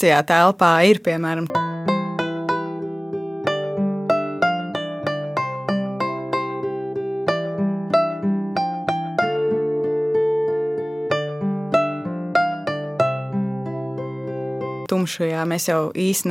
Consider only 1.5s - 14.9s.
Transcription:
<<
  \new Staff \with { instrumentName = "Five-string banjo" } { \time 6/8 \key e \phrygian \tempo 4. = 63 b'8 c''8 b'8 b'4 r8 | d''4 e''8 f''8 d''8 d''8 | c''8 d''8 c''8 c''4 r8 | d''4 e''4 g''8 g''8 |
f''2 r4 | d''4 e''4 f''8 d''8 | e''2 r4 | }
  \new Staff \with { instrumentName = "Steel-string acoustic guitar" } { \time 6/8 \key e \phrygian << { r4 e'8 g'8 g'8 g'8 | r4 d'2 | r4 e'8 g'8 g'8 g'8 | r4 d'2 |
<a d' f' a'>4 d'8 a'8 f'8 a'8 | r4 d'2 | r4 e'8 c''8 g'8 c''8 | } \\ { e8 g2~ g8 | d8 g4 f8 e8 d8 | c8 g2~ g8 | e8 g4 g8 f8 e8 |
d8 a2~ a8 | d8 g4 f8 e8 d8 | c8 g2~ g8 | } >> }
>>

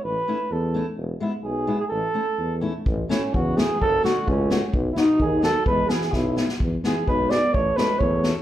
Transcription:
<<
  \new Staff \with { instrumentName = "Flugelhorn" } { \time 2/4 \key a \major \tempo 4 = 128 b'4 a'8. r16 | r8 e'8 gis'8. gis'16 | a'4. r8 | r8 cis'8 fis'8 gis'8 |
a'8 fis'8 cis'8. r16 | r16. e'32 dis'8 gis'8 a'8 | b'8 gis'8 e'8. r16 | r8 gis'8 b'8 d''8 |
cis''8 b'8 cis''8. r16 | }
  \new Staff \with { instrumentName = "Steel-string acoustic guitar" } { \time 2/4 \key a \major r8 <a cis' e'>8 r8 <a cis' e'>8 | r8 <gis b e'>8 r8 <gis b e'>8 | r8 <a cis' e'>8 r8 <a cis' e'>8 | r8 <a cis' e'>8 r8 <a cis' e'>8 |
r8 <a cis' fis'>8 r8 <a cis' fis'>8 | r8 <b dis' fis'>8 r8 <b dis' fis'>8 | r8 <b e' gis'>8 r8 <b e' gis'>8 | r8 <b e' gis'>8 r8 <b e' gis'>8 |
r8 <cis' e' a'>8 r8 <cis' e' a'>8 | }
  \new Staff \with { instrumentName = "Euphonium" } { \clef bass \time 2/4 \key a \major r2 | r2 | r2 | r8 a,8 cis8 e8 |
fis8 d8 a,8. r16 | r16. cis32 b,8 dis8 fis8 | gis8 e8 b,8. r16 | r8 e8 gis8 b8 |
a8 gis8 a8. r16 | }
  \new Staff \with { instrumentName = "Tuba" } { \clef bass \time 2/4 \key a \major a,,8 r8 e,4 | e,,8 r8 b,,4 | a,,8 r8 e,4 | a,,8 r8 e,4 |
fis,,8 r8 cis,4 | b,,8 r8 dis,4 | e,8 r8 b,,4 | e,8 r8 b,,4 |
a,,8 r8 e,4 | }
  \new DrumStaff \with { instrumentName = "Drums" } \drummode { \time 2/4 r4 r4 | r4 r4 | r4 r4 | bd8 sn8 bd8 sn8 |
bd8 sn8 bd8 sn8 | bd8 sn8 bd8 sn8 | bd8 sn16 sn16 <bd sn>8 sn16 sn16 | bd8 sn8 bd8 sn8 |
bd8 sn8 bd8 sn8 | }
>>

